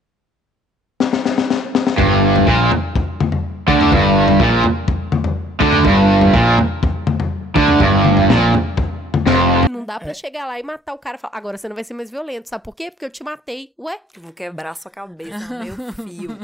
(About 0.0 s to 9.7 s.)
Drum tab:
SD |--------ooooo-oo|----------------|----------------|----------------|
T2 |----------------|----------o-----|----------o-----|----------o-----|
FT |----------------|o--o--o-o-oo---o|o--o--o-o-oo---o|o--o--o-o-oo---o|
BD |----------------|o---o---o-----o-|o---o---o-----o-|o---o---o-----o-|

SD |----o-------o---|
T2 |--o--------o----|
FT |o--o--o-o--o---o|
BD |o-------o-------|